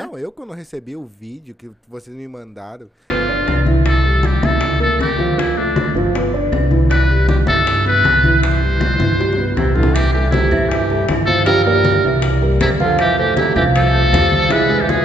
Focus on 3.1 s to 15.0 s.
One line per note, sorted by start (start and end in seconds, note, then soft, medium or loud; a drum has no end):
3.10 3.44 G1 medium
3.10 3.25 B3 medium
3.10 3.68 F4 medium
3.10 3.25 B4 medium
3.10 high conga soft
3.28 3.60 D4 medium
3.28 3.60 D5 medium
3.28 high bongo soft
3.28 high conga soft
3.47 4.37 C2 medium
3.47 high bongo soft
3.47 low bongo medium
3.47 high conga soft
3.47 claves medium
3.66 3.98 E3 medium
3.66 3.98 E4 medium
3.66 high bongo soft
3.66 high conga medium
3.86 4.27 A4 medium
3.86 high bongo medium
3.86 high conga soft
3.86 claves medium
4.05 4.36 G3 medium
4.05 4.36 G4 medium
4.05 high conga soft
4.23 4.47 G4 medium
4.23 high bongo medium
4.23 high conga medium
4.42 4.96 C#2 medium
4.42 4.74 E4 medium
4.42 4.81 A4 medium
4.42 4.74 E5 medium
4.42 high bongo soft
4.42 high conga medium
4.42 claves medium
4.61 high bongo medium
4.61 high conga soft
4.80 5.12 A#3 medium
4.80 4.99 A4 medium
4.80 5.12 A#4 medium
4.80 high bongo soft
4.80 high conga soft
4.99 5.89 D2 medium
4.99 5.41 G4 medium
4.99 high bongo soft
4.99 low bongo medium
4.99 high conga medium
4.99 claves medium
5.18 5.34 F3 medium
5.18 5.34 F4 medium
5.18 high bongo soft
5.18 high conga medium
5.38 5.54 F3 medium
5.38 5.59 E4 medium
5.38 5.54 F4 medium
5.38 high bongo medium
5.38 high conga soft
5.57 5.89 A3 medium
5.57 5.95 D4 medium
5.57 5.88 A4 medium
5.57 high conga soft
5.76 high bongo medium
5.76 high conga medium
5.76 claves medium
5.94 6.48 G1 medium
5.94 6.11 F3 medium
5.94 6.11 F4 medium
5.94 high bongo soft
5.94 high conga soft
6.14 6.30 B3 medium
6.14 6.31 B4 medium
6.14 high bongo medium
6.14 high conga soft
6.33 6.65 D4 medium
6.33 6.65 D5 medium
6.33 high bongo soft
6.33 high conga soft
6.52 7.41 C2 medium
6.52 high bongo soft
6.52 low bongo medium
6.52 high conga soft
6.52 claves medium
6.71 7.02 E3 medium
6.71 7.02 E4 medium
6.71 high bongo soft
6.71 high conga medium
6.90 7.25 B4 medium
6.90 high bongo medium
6.90 high conga soft
6.90 claves medium
7.09 7.41 G3 medium
7.09 7.41 G4 medium
7.09 high conga soft
7.28 7.37 G4 medium
7.28 high bongo medium
7.28 high conga medium
7.47 8.00 G2 medium
7.47 7.78 E4 medium
7.47 7.83 A4 medium
7.47 7.79 E5 medium
7.47 high bongo soft
7.47 high conga medium
7.47 claves medium
7.66 high bongo medium
7.66 high conga soft
7.86 8.17 B3 medium
7.86 8.17 B4 medium
7.86 8.39 B4 loud
7.86 high bongo soft
7.86 high conga soft
8.04 8.93 C2 medium
8.04 high bongo soft
8.04 low bongo medium
8.04 high conga medium
8.04 claves medium
8.24 8.39 E3 medium
8.24 8.39 E4 medium
8.24 high bongo soft
8.24 high conga medium
8.42 8.58 E3 medium
8.42 8.58 E4 medium
8.42 9.53 C5 loud
8.42 high bongo medium
8.42 high conga soft
8.61 8.92 G3 medium
8.61 8.93 G4 medium
8.61 high conga soft
8.81 high bongo medium
8.81 high conga medium
8.81 claves medium
8.99 9.52 G2 medium
8.99 9.15 E3 medium
8.99 9.15 E4 medium
8.99 high bongo soft
8.99 high conga medium
9.19 9.34 G3 medium
9.19 9.34 G4 medium
9.19 high bongo medium
9.33 high bongo medium
9.38 9.69 B3 medium
9.38 9.69 B4 medium
9.56 10.46 C2 medium
9.56 9.77 C3 medium
9.56 9.76 E4 medium
9.56 low bongo medium
9.56 low conga medium
9.56 claves medium
9.74 9.95 D3 medium
9.74 9.91 E3 medium
9.74 9.91 E4 medium
9.74 9.95 F4 medium
9.74 low conga medium
9.83 low bongo medium
9.94 10.13 E3 medium
9.94 10.12 G4 medium
9.94 high bongo medium
9.94 high conga soft
9.94 claves medium
10.13 10.31 E3 medium
10.13 10.29 G3 medium
10.13 10.30 G4 medium
10.13 10.29 G4 medium
10.13 10.29 A4 medium
10.13 high bongo soft
10.13 high conga soft
10.31 10.71 C3 medium
10.31 10.48 G3 medium
10.31 10.70 E4 medium
10.31 10.49 G4 medium
10.31 10.49 A4 medium
10.31 high bongo medium
10.31 high conga medium
10.51 11.05 G2 medium
10.51 10.83 E3 medium
10.51 10.83 E4 medium
10.51 10.83 E5 medium
10.51 low conga medium
10.51 claves medium
10.69 11.08 E3 medium
10.69 11.08 G4 medium
10.69 high bongo medium
10.69 high conga soft
10.90 11.05 G3 medium
10.90 11.06 G4 medium
10.90 11.06 A4 medium
10.90 high bongo soft
10.90 high conga soft
11.09 11.98 G2 medium
11.09 11.40 E3 medium
11.09 11.40 E4 medium
11.09 11.40 E5 medium
11.09 high bongo medium
11.09 low bongo medium
11.09 high conga medium
11.09 claves medium
11.26 11.45 F3 medium
11.26 11.44 A4 medium
11.26 high bongo soft
11.26 high conga medium
11.45 11.63 F3 medium
11.45 11.64 G3 medium
11.45 11.63 F4 medium
11.45 11.64 A#4 loud
11.45 11.63 F5 medium
11.45 high bongo medium
11.45 high conga soft
11.64 12.19 G3 medium
11.64 11.97 A#3 medium
11.64 12.18 A#4 medium
11.64 11.97 A#4 medium
11.64 11.97 D5 medium
11.64 high bongo soft
11.64 high conga soft
11.84 high bongo medium
11.84 high conga medium
11.84 claves medium
12.04 12.57 C2 medium
12.04 12.35 E3 medium
12.04 12.35 E4 medium
12.04 12.36 E5 medium
12.04 high conga soft
12.22 high bongo medium
12.22 high conga soft
12.41 12.57 G3 medium
12.41 12.57 G4 medium
12.41 12.57 A#4 medium
12.41 high bongo soft
12.41 high conga soft
12.61 13.50 F2 medium
12.61 12.70 C3 medium
12.61 12.76 G3 medium
12.61 12.69 E4 medium
12.61 12.77 G4 medium
12.61 12.77 A#4 medium
12.61 high bongo medium
12.61 low bongo medium
12.61 high conga medium
12.61 claves medium
12.80 12.99 D3 medium
12.80 13.11 F3 medium
12.80 12.98 F4 medium
12.80 13.11 F4 medium
12.80 13.11 F5 medium
12.80 high bongo soft
12.80 high conga medium
12.99 13.18 E3 medium
12.99 13.17 G4 loud
12.99 high bongo medium
12.99 high conga soft
12.99 claves medium
13.18 13.37 E3 medium
13.18 13.34 A3 medium
13.18 13.36 G4 medium
13.18 13.34 A4 medium
13.18 13.34 C5 medium
13.18 high bongo soft
13.18 high conga soft
13.36 13.55 C3 medium
13.36 13.53 A3 medium
13.36 13.54 E4 medium
13.36 13.53 A4 medium
13.36 13.53 C5 medium
13.36 high bongo medium
13.36 high conga medium
13.55 14.09 C2 medium
13.55 13.65 E3 medium
13.55 13.87 F3 medium
13.55 13.87 F4 medium
13.55 13.64 G4 medium
13.55 13.87 F5 medium
13.55 low conga medium
13.55 claves medium
13.75 14.54 F3 medium
13.75 14.53 A4 loud
13.75 high bongo medium
13.75 high conga soft
13.94 14.10 A3 medium
13.94 14.10 A4 medium
13.94 14.10 C5 medium
13.94 high bongo soft
13.94 high conga soft
14.12 15.02 E2 medium
14.12 14.44 G3 medium
14.12 14.44 F4 medium
14.12 14.44 F5 medium
14.12 high bongo medium
14.12 low bongo medium
14.12 high conga medium
14.12 claves medium
14.32 high bongo soft
14.32 high conga medium
14.50 14.66 E3 medium
14.50 14.85 G#3 medium
14.50 14.66 E4 medium
14.50 14.82 B4 loud
14.50 14.66 E5 medium
14.50 high bongo medium
14.50 high conga soft
14.69 15.00 G#3 medium
14.69 15.01 G#4 medium
14.69 15.01 B4 medium
14.69 high bongo soft
14.69 high conga soft
14.81 14.91 E3 medium
14.81 14.91 G4 medium
14.89 15.04 E3 medium
14.89 15.04 G#4 medium
14.89 high bongo medium
14.89 high conga medium
14.89 claves medium